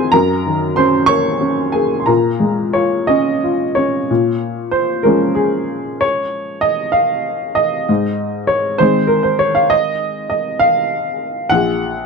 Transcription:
Already playing: F2 D#3 C4 F4 G#4 A#4 C5 G#5 A#5 C6
0.12 F#2 A#4 A#5
0.46 D#3
0.76 C#4 C5 C6
1.06 A#3 C#5 C#6
1.41 C#4
1.72 A#3 G#4 G#5
2.00 C6
2.06 A#2 A#4 A#5
2.40 G#3
2.73 F4 C#5
3.07 C#4 D#5
3.44 F4
3.75 C#4 C#5
4.11 A#2
4.71 C5
5.03 F3 G#3 C#4 A#4
5.35 G#4
6.01 C#5
6.61 D#5
6.92 F5
7.55 D#5
7.89 G#2
8.47 C#5
8.78 D#3 G#3 C4 C5
9.07 A#4
9.23 C5
9.39 C#5
9.55 F5
9.70 D#5
10.30 D#5
10.59 F5
11.49 A#1 F#5

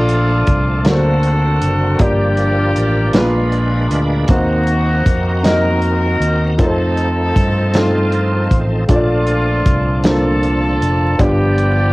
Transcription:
Already playing: A#1 A#2 F3 A3 D4 F4 A4 D5
0.09 closed hi-hat
0.47 C2, kick, closed hi-hat
0.84 D2 D3 A#3 C4 D4 F#4 A4 A#4, snare, closed hi-hat
0.92 C5
1.23 closed hi-hat
1.61 F#1, closed hi-hat
1.99 G1 G2 F3 A#3 D4 F4 G4 D5, kick, closed hi-hat
2.37 closed hi-hat
2.76 A1, closed hi-hat
3.13 A#1 A#2 G#3 A#3 B3 D4 F4 G#4 B4, snare, closed hi-hat
3.21 D4
3.52 closed hi-hat
3.91 D2, closed hi-hat
4.28 D#2 D#3 A#3 C4 D#4 F#4 A4 C5, kick, closed hi-hat
4.36 A#4
4.67 closed hi-hat
5.06 F2, kick, closed hi-hat
5.43 A#3 C4 D#4 F#4 A#4 D#5, snare, closed hi-hat
5.82 closed hi-hat
6.20 D#2, closed hi-hat
6.58 F2 F3 A3 C4 D#4 F4 A4 A#4, kick, closed hi-hat
6.66 C5
6.97 closed hi-hat
7.36 G2, kick, closed hi-hat
7.74 A3 C4 D#4 F4 A4, snare, closed hi-hat
7.78 A3
8.12 closed hi-hat
8.51 A1, kick, closed hi-hat
8.88 A#1 A#2 F3 A3 D4 F4 A4 C#5, kick, closed hi-hat
8.96 D5
9.27 closed hi-hat
9.66 C2, kick, closed hi-hat
10.04 A#3 D4 F4 A4 C5, snare, closed hi-hat
10.43 closed hi-hat
10.81 F1, closed hi-hat
11.19 G1 G2 F3 B3 D4 F4 G4 D5, kick, closed hi-hat
11.58 closed hi-hat

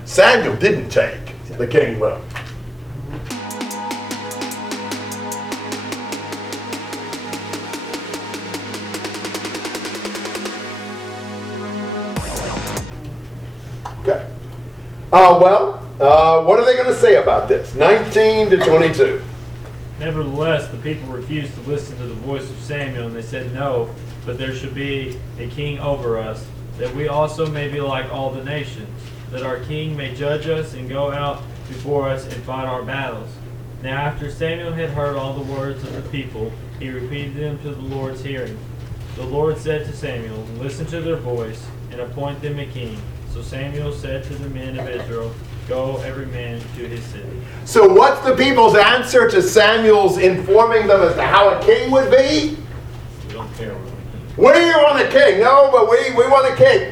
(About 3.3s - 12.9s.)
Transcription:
Already playing: G#2 G#3 B3 B4 G#5 A#5, riser
3.30 snare, closed hi-hat
3.51 closed hi-hat
3.61 snare
3.71 closed hi-hat
3.91 snare, closed hi-hat
4.11 snare, closed hi-hat
4.31 closed hi-hat
4.41 snare
4.51 closed hi-hat
4.71 snare, closed hi-hat
4.91 snare, closed hi-hat
5.12 closed hi-hat
5.32 closed hi-hat
5.52 snare, closed hi-hat
5.72 A#4, snare, closed hi-hat
5.92 snare, closed hi-hat
6.12 snare, closed hi-hat
6.32 snare, closed hi-hat
6.53 snare, closed hi-hat
6.73 snare, closed hi-hat
6.93 snare, closed hi-hat
7.13 snare, closed hi-hat
7.33 snare, closed hi-hat
7.53 snare, closed hi-hat
7.73 snare, closed hi-hat
7.94 snare, closed hi-hat
8.14 snare, closed hi-hat
8.34 snare, closed hi-hat
8.54 snare, closed hi-hat
8.74 snare, closed hi-hat
8.94 F#4, snare, closed hi-hat
9.04 snare
9.14 snare, closed hi-hat
9.25 snare
9.34 snare, closed hi-hat
9.45 snare
9.55 snare, closed hi-hat
9.65 snare
9.75 snare, closed hi-hat
9.85 snare
9.95 snare, closed hi-hat
10.05 snare
10.15 snare, closed hi-hat
10.25 snare
10.35 snare, closed hi-hat
10.45 snare
11.36 swell
12.16 G#1 G#3 D#4 A#4 B4, kick, crash, impact
12.36 closed hi-hat
12.57 G#1
12.67 closed hi-hat
12.77 kick, closed hi-hat

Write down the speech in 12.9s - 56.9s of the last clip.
Okay. Uh, well, uh, what are they going to say about this? 19 to 22. Nevertheless, the people refused to listen to the voice of Samuel, and they said, No, but there should be a king over us, that we also may be like all the nations, that our king may judge us and go out before us and fight our battles. Now, after Samuel had heard all the words of the people, he repeated them to the Lord's hearing. The Lord said to Samuel, Listen to their voice, and appoint them a king. So Samuel said to the men of Israel, Go every man to his city. So, what's the people's answer to Samuel's informing them as to how a king would be? We don't care. We want a king. No, but we, we want a king.